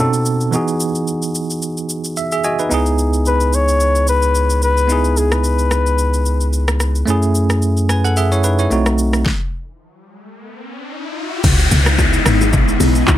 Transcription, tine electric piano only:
Already playing: B2 C#4
0.00 C4 D#4 F#4 A4
0.51 E3 B3 D#4 F#4
0.56 G#4
2.17 E5
2.32 G#4 E5
2.44 F#4 D#5 G#5
2.59 D#4 B4
2.69 B3 D#4 E4
2.74 G#4
4.87 B3 D#4 E4
4.92 G#4
7.06 A3 C#4 E4
7.10 G#4
7.90 B4 G#5
8.05 A4 F#5
8.17 G#4 E5
8.32 E4 C#5
8.44 D#4 B4
8.59 E4 C#5
8.70 A3 C4 D#4 F#4

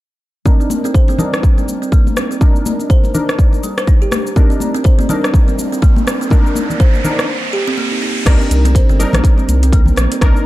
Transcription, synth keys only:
0.46 D4 D#4 A#4
1.19 D4 D#4 A#4
2.41 D4 D#4 A#4
3.14 D4 D#4 A#4
4.37 D4 D#4 A#4
5.10 D4 D#4 A#4
6.31 D4 D#4 A#4
7.04 D4 D#4 A#4
8.26 D4 D#4 A#4
8.99 D4 D#4 A#4
10.21 D4 D#4 A#4

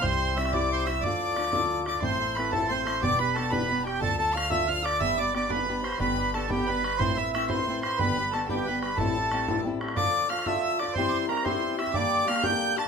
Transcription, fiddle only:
0.02 C6
0.37 E6
0.53 D6
0.86 E6
1.03 D6
1.87 D6
2.02 C6
2.35 B5
2.51 A5
2.68 C6
2.85 C6
3.02 D6
3.19 B5
3.35 A5
3.50 B5
3.85 G5
4.00 A5
4.20 A5
4.34 F6
4.50 E6
4.69 F6
4.85 D6
5.01 E6
5.18 D6
5.35 D6
5.50 B5
6.01 B5
6.34 A5
6.50 G5
6.66 B5
6.99 C6
7.18 E6
7.33 E6
7.50 C6
7.83 C6
7.99 B5
8.33 A5
8.48 G5
8.83 B5
8.99 A5
9.97 D6
10.29 F6
10.46 E6
10.63 E6
10.79 D6
10.96 C6
11.09 D6
11.18 C6
11.29 A#5
11.45 C6
11.79 E6
11.94 D6
12.28 F6
12.43 G6
12.78 A5

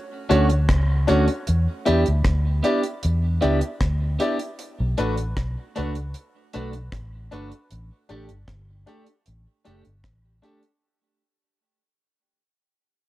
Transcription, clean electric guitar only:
0.29 A3 C#4 F#4
0.50 muted clean electric guitar stroke
1.08 A3 C#4 F#4
1.86 B3 D4 G4
2.63 B3 D4 G4
3.41 B3 D4 G4
3.61 muted clean electric guitar stroke
4.19 B3 D4 G4
4.98 A3 D4 F#4
5.76 A3 D4 F#4
6.54 A3 D4 F#4
6.74 muted clean electric guitar stroke
7.32 A3 D4 F#4
8.09 A3 D4 G4
8.87 A3 D4 G4
9.65 A3 D4 G4
9.84 muted clean electric guitar stroke
10.42 A3 D4 G4

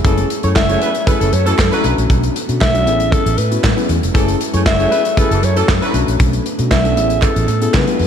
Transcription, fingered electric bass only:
0.05 F#1
0.44 F#2
0.56 F#1
1.21 F#1
1.33 F#2
1.59 F#2
1.84 B1
1.98 A#1
2.10 B1
2.49 B2
2.61 B1
2.87 A1
3.26 A1
3.38 A2
3.64 A2
3.89 E2
4.03 F1
4.15 F#1
4.54 F#2
4.66 F#1
5.31 F#1
5.43 F#2
5.69 F#2
5.94 B1
6.08 A#1
6.20 B1
6.59 B2
6.71 B1
6.97 A1
7.36 A1
7.48 A2
7.74 C#3
8.00 F2

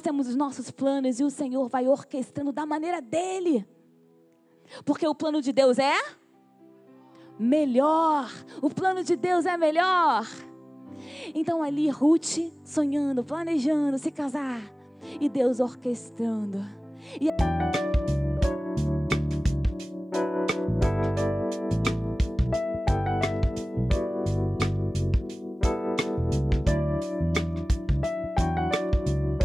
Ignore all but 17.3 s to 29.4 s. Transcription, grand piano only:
Already playing: E5
17.41 G5
17.60 F#5
17.74 D5
18.37 D5
18.43 C#5
21.17 D5
22.52 E5
22.87 G5
23.06 F#5
23.21 E5
23.90 D5
26.67 D5
28.03 E5
28.37 G5
28.57 F#5
28.71 D5
29.40 C#5

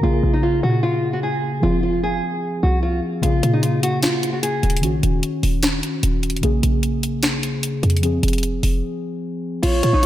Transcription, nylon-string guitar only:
0.03 F4
0.33 D#4
0.43 F4
0.63 F#4
0.83 F4
1.13 F#4
1.23 G#4
1.63 F4
1.83 F4
2.03 G#4
2.63 F#4
2.83 F4
3.23 F4
3.53 D#4
3.63 F4
3.83 F#4
4.03 F4
4.33 F#4
4.43 G#4
9.63 F4
9.93 D#4
10.03 F4

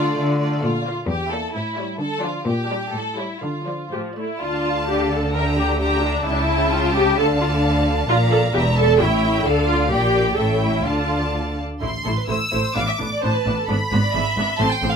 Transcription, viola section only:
Already playing: A3 F4
0.41 A3 F4
0.87 A#3 F4
1.31 A#3 E4
1.77 G3 E4
2.22 F3 D4
2.70 G3 D4
3.17 G3 E4
3.67 F3 F4
3.92 F3 G4
4.17 A3 E4
4.41 F4
4.88 G4
5.11 A4
5.35 A#4
5.58 G4
5.79 G4
6.03 D4
6.26 E4
6.33 D4
6.40 E4
6.72 F4
6.95 G4
7.18 A4
7.41 F4
8.08 F4
8.31 A4
8.54 G4
8.78 A4
9.00 E4
9.44 A4
9.67 F4
9.90 G4
10.36 A4
10.60 E4
10.85 F4
11.81 A3 E4
12.05 A3 E4
12.28 A3 E4
12.51 A3 E4
12.75 B3 D4
12.99 B3 D4
13.23 B3 D4
13.46 B3 D4
13.69 B3 D4
13.92 B3 D4
14.15 B3 D4
14.38 B3 D4
14.60 A3 C4
14.83 A3 C4

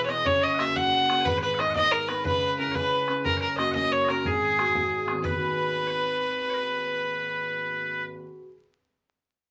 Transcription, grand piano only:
Already playing: E1 E2
0.09 B3 E4 G#4
0.26 F#1 F#2
0.58 A#3 F#4 G#4
0.75 A#3 F#4 G#4
1.09 A#3 F#4 G#4
1.26 G#1 G#2
1.59 B3 D#4 G#4
1.75 B3 D#4 G#4
2.09 B3 D#4 G#4
2.26 C#2
2.58 C#4 E4 G#4
2.75 C#4 E4 G#4
3.08 C#4 E4 G#4
3.25 F#1 F#2
3.58 A#3 C#4 F#4
3.74 A#3 C#4 F#4
4.08 A#3 C#4 F#4
4.25 G#1 G#2
4.58 G#3 B3 F#4
4.75 G#3 B3 F#4
5.06 G#1 G#3 B3 F#4
5.14 D#2
5.21 D#3
5.29 B3
5.36 F#4
5.44 G#4

